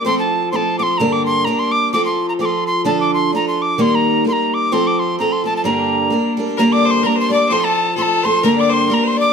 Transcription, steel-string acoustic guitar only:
X:1
M:2/4
L:1/8
Q:"Swing" 1/4=129
K:Gm
V:1 name="Steel-string acoustic guitar"
[F,CFA]2 [F,CFA] [F,CFA] | [G,,D,G,B,DB]2 [G,B,DB]2 | [F,CFA]2 [F,CFA]2 | [D,F,DFA]2 [F,DFA]2 |
[E,G,B,EB]2 [G,B,EB]2 | [F,CFA]2 [F,CFA] [F,CFA] | [G,,D,G,B,DB]2 [G,B,DB] [G,B,DB] | [G,,D,G,B,DB]2 [G,B,DB] [G,B,DB] |
[F,CFA]2 [F,CFA] [F,CFA] | [G,,D,G,B,DB]2 [G,B,DB]2 |]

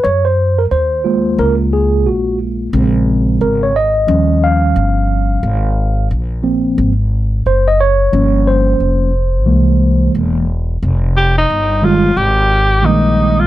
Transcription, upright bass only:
X:1
M:4/4
L:1/8
Q:"Swing 16ths" 1/4=89
K:Fm
V:1 name="Upright bass" clef=bass
_G,,2 E,,2 D,,2 B,,,2 | B,,,2 A,,,2 E,,2 G,,,2 | A,,,2 B,,,2 A,,,2 _G,,,2 | G,,,2 F,,,2 C,,2 =E,,,2 |
F,,,2 G,,,2 A,,,2 B,,,2 |]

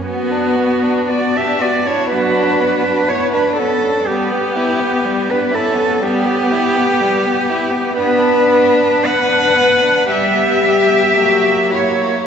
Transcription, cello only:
X:1
M:4/4
L:1/16
Q:1/4=60
K:Bm
V:1 name="Cello"
F4 d e d c B4 c B A2 | G4- G B A2 G8 | B4 f4 e6 c2 |]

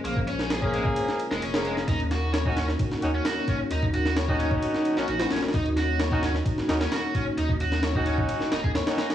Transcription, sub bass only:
X:1
M:4/4
L:1/16
Q:1/4=131
K:Ebdor
V:1 name="Sub bass" clef=bass
B,,,8 z3 F,,, F,,,4 | E,,8 z2 E,,2 z4 | E,,8 z3 B,,, B,,,2 E,,,2 | E,,8 z2 E,,2 z4 |
E,,8 z2 E,,, E,,2 z3 |]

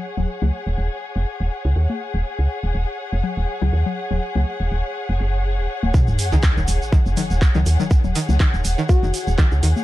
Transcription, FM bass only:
X:1
M:4/4
L:1/16
Q:"Swing 16ths" 1/4=122
K:Ebm
V:1 name="FM bass" clef=bass
z E,,, z D,, z E,,, E,,, z2 F,,, z E,,, z D,, E,, z | z E,,, z D,, z E,,, E,,, z2 F,,, z E,,, z D,, E,, z | z E,,, z D,, z E,,, E,,, z2 F,,, G,,,3 E,,, z E,,, | z E,,, z D,, z E,,, E,,, z2 F,,, z E,,, z D,, E,, z |
z E,,, z D,, z E,,, E,,, z2 F,,, z E,,, z D,, E,, z |]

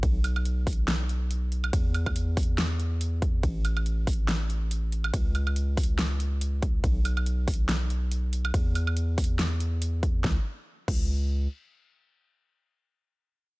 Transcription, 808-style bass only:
X:1
M:4/4
L:1/8
Q:"Swing 16ths" 1/4=141
K:E
V:1 name="808-style bass" clef=bass
B,,,8 | E,,8 | A,,,8 | C,,8 |
B,,,8 | E,,8 | C,, z2 C,,3 z2 | z8 |]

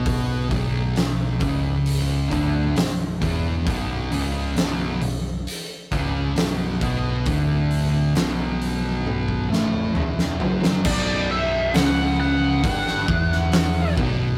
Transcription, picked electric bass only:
X:1
M:4/4
L:1/8
Q:1/4=67
K:Bm
V:1 name="Picked electric bass" clef=bass
B,,, B,,,,2 C,,,2 D,,, B,,,, E,,, | B,,,, C,,, B,,,, B,,,, z C,,, B,,,, B,,, | D,,,2 B,,,,3 A,,, E,,, F,,, | B,,,,2 C,,,2 G,,, E,,,2 B,,,, |]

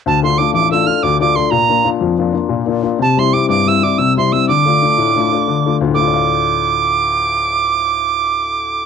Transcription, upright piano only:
X:1
M:9/8
L:1/8
Q:3/8=122
K:Dm
V:1 name="Upright piano"
D,, [A,DF] [A,DF] A,,, [A,DF] [A,DF] D,, [A,DF] [A,DF] | B,, [B,DF] [B,DF] F,, [B,DF] [B,DF] B,, [B,DF] [B,DF] | C, [G,CE] [G,CE] G,, [G,CE] [G,CE] C, [G,CE] [G,CE] | D, [A,DF] [A,DF] A,, [A,DF] [A,DF] D, [A,DF] [A,DF] |
[D,,A,,A,Fdf]8- [D,,A,,A,Fdf]- | [D,,A,,A,Fdf]8- [D,,A,,A,Fdf] |]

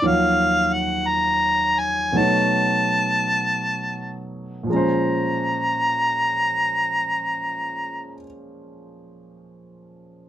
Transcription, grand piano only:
X:1
M:4/4
L:1/8
Q:"Swing" 1/4=43
K:Bbm
V:1 name="Grand piano" clef=bass
[E,,E,F,G,d]4 [=B,,^F,=A,^D_d]4 | [B,,F,A,Dc]8 |]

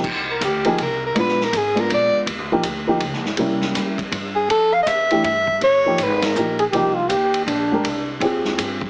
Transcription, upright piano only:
X:1
M:3/4
L:1/8
Q:"Swing" 1/4=162
K:Gphr
V:1 name="Upright piano"
z3 [F,B,EG] z2 | [A,_CDF] z2 [A,CDF]3 | z [F,B,EG] z [F,B,EG] z2 | [G,B,_D=E]3 z3 |
z3 [=E,=A,DG] z2 | z [F,^A,^DG] z2 [F,A,DG] z | [F,B,EG] z4 [A,DGB] | z2 [CFGA]3 z |]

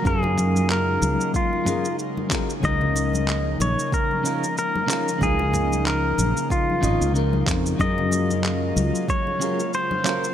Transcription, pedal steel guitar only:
X:1
M:4/4
L:1/8
Q:"Swing 16ths" 1/4=93
K:Db
V:1 name="Pedal steel guitar"
A2 B2 F2 z2 | e3 d B2 B2 | A2 B2 F2 z2 | e4 d2 c2 |]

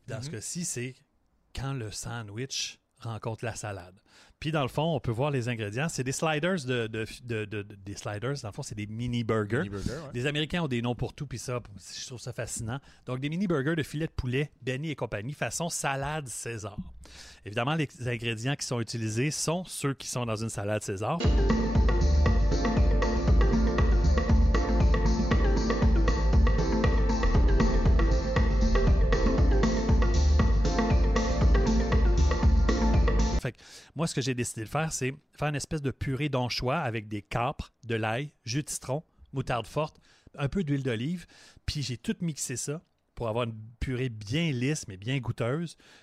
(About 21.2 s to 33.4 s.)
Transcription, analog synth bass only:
X:1
M:4/4
L:1/16
Q:"Swing 16ths" 1/4=118
K:Dm
V:1 name="Analog synth bass" clef=bass
z6 D,,2 G,, z6 A,,,- | A,,,4- A,,, z D,, z D,, z A,,,4- A,,, z | z6 A,,,2 D,, z6 E,,,- | E,,,4- E,,, z A,,, z A,,, z E,,,4- E,,, z |
z6 D,,2 G,, z6 A,,,- | A,,,4- A,,, z D,, z D,, z A,,,4- A,,, z |]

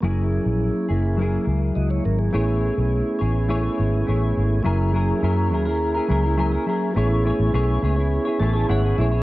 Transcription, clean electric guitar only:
X:1
M:4/4
L:1/16
Q:1/4=104
K:F#mix
V:1 name="Clean electric guitar"
[F,A,EG]6 [A,EG]2 [F,A,EG]8 | [=A,EGc]6 [EGc]2 [A,EGc]4 [A,EGc]4 | [F,EGA]2 [F,EGA]2 [F,EGA]2 [F,EGA] [EGA]2 [EGA] [F,EGA] [EGA] [F,EGA] [EGA] [F,EGA]2 | [=A,EGc]2 [A,EGc]2 [A,EGc]2 [A,EGc] [EGc]2 [EGc] [A,EGc] [EGc] [A,EGc] [EGc] [A,EGc] [EGc] |]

